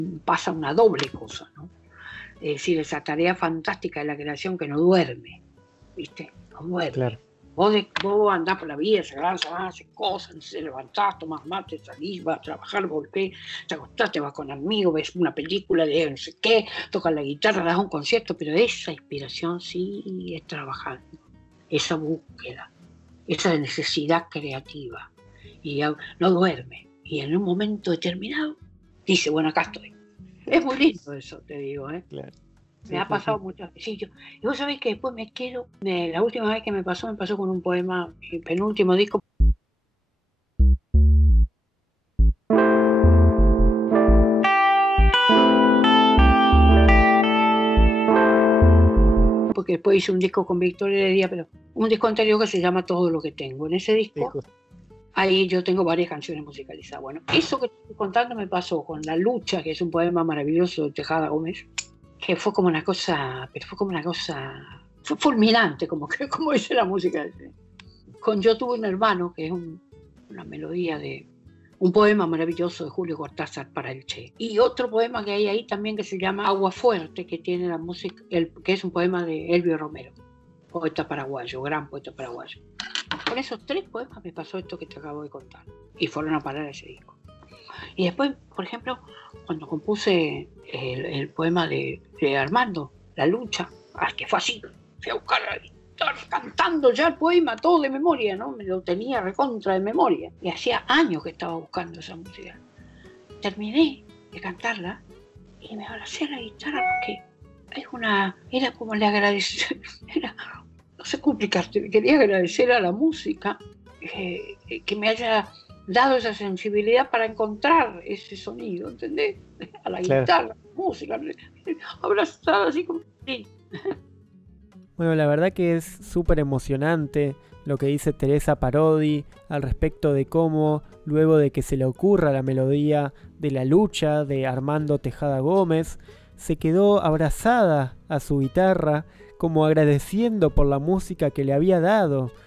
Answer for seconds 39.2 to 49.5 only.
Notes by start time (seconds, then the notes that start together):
39.40 A1
40.59 C2
40.94 D2
41.29 A1
42.19 A1
42.50 A3 E4
42.55 G4 C5
43.04 E2
43.38 G1
43.59 E1
43.91 A3 E4 G4 D5
44.08 A1
44.44 G4
44.98 A1
45.14 B4
45.29 A3 E4
45.34 C4 G4
45.84 A4
46.18 C2 G4
46.52 D2
46.69 A3 E4
46.74 G4 D5
46.87 A1 G4
47.24 A4
47.77 A1
48.08 A3 E4
48.13 G4 C5
48.62 E2
48.96 G1
49.17 E1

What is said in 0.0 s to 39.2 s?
pasa una doble cosa, ¿no? Es decir, esa tarea fantástica de la creación que no duerme, ¿viste? No duerme. Vos, vos andás por la vida, se vas, haces cosas, te levantás, tomás mate, salís, vas a trabajar, volvés, te acostás, te vas con amigos, ves una película de no sé qué, tocas la guitarra, das un concierto, pero esa inspiración sí es trabajando, esa búsqueda, esa necesidad creativa. Y no duerme. Y en un momento determinado dice, bueno, acá estoy. Es muy lindo eso, te digo, ¿eh? Claro. Me ha pasado veces. Sí, yo- y vos sabés que después me quedo. me- la última vez que me pasó, me pasó con un poema, el penúltimo disco,